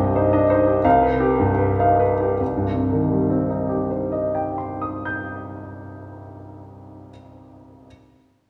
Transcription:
0.00 0.81 C2 medium
0.00 0.25 G2 soft
0.00 0.67 G4 soft
0.00 0.16 C5 medium
0.00 0.33 D#5 medium
0.15 0.43 D#4 soft
0.15 0.43 C5 soft
0.33 0.50 D4 soft
0.33 0.60 D#5 medium
0.50 0.78 D#4 medium
0.50 0.78 C5 medium
0.67 0.85 G4 soft
0.85 2.36 C2 medium
0.85 1.13 F5 medium
1.02 1.32 B4 medium
1.20 1.51 G4 medium
1.39 1.71 G2 medium
1.59 1.91 B4 soft
1.79 2.00 D#4 soft
1.79 2.12 F5 soft
2.00 2.32 B4 soft
2.20 2.41 G4 soft
2.40 7.09 C2 soft
2.57 7.09 G2 soft
2.75 7.10 C3 soft
2.92 7.09 D#3 soft
3.11 7.10 G3 soft
3.30 7.10 C4 soft
3.49 7.10 D#4 soft
3.69 7.09 G4 soft
3.91 7.10 C5 soft
4.12 7.10 D#5 soft
4.35 7.10 G5 soft
4.58 7.10 C6 soft
4.82 7.10 D#6 soft
5.05 7.10 G6 soft

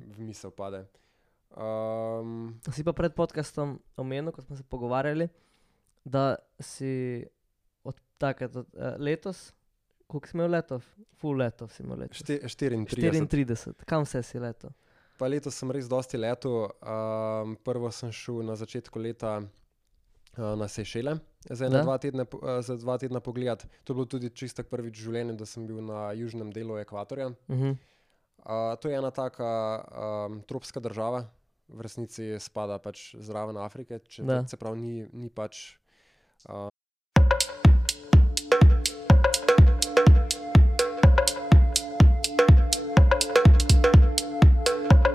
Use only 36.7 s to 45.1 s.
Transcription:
37.16 45.15 D4 medium
37.16 kick loud
37.16 low woodblock soft
37.29 45.15 A4 medium
37.29 low woodblock medium
37.40 closed hi-hat medium
37.65 45.15 F5 medium
37.65 kick loud
37.89 closed hi-hat medium
38.13 kick loud
38.37 closed hi-hat medium
38.52 cowbell medium
38.61 kick loud
38.86 closed hi-hat medium
39.10 kick loud
39.10 low woodblock medium
39.24 low woodblock medium
39.34 closed hi-hat medium
39.49 cowbell medium
39.58 kick loud
39.82 closed hi-hat medium
39.97 cowbell medium
40.07 kick loud
40.31 closed hi-hat medium
40.55 kick loud
40.79 closed hi-hat medium
40.79 cowbell medium
41.03 kick loud
41.03 low woodblock medium
41.18 low woodblock medium
41.28 closed hi-hat medium
41.52 kick loud
41.76 closed hi-hat medium
42.00 kick loud
42.24 closed hi-hat medium
42.39 cowbell medium
42.48 kick loud
42.73 closed hi-hat medium
42.97 kick loud
42.97 low woodblock medium
43.11 low woodblock medium
43.21 closed hi-hat medium
43.36 cowbell medium
43.45 kick loud
43.60 closed hi-hat soft
43.69 kick medium
43.69 closed hi-hat medium
43.84 cowbell medium
43.94 kick loud
44.18 closed hi-hat medium
44.42 kick loud
44.66 closed hi-hat medium
44.66 cowbell medium
44.90 kick loud
44.90 low woodblock medium
45.05 low woodblock medium

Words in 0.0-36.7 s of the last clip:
v misel pade. Um, Si pa pred podcastom omenil, ko smo se pogovarjali, da si od takrat od, uh, letos, koliko si imel letov? Full letov si imel letos. šte, 34. 34, kam vse si leto? Pa letos sem res dosti letel. Um, prvo sem šel na začetku leta uh, na Sešele, za, ene Da. dva tedne, uh, za dva tedna pogled. To je bilo tudi čisto prvič v življenju, da sem bil na južnem delu ekvatorja. Uh -huh. Uh, to je ena taka um, tropska država, v resnici spada pač zraven Afrike, če, Da. se pravi, ni, ni pač uh,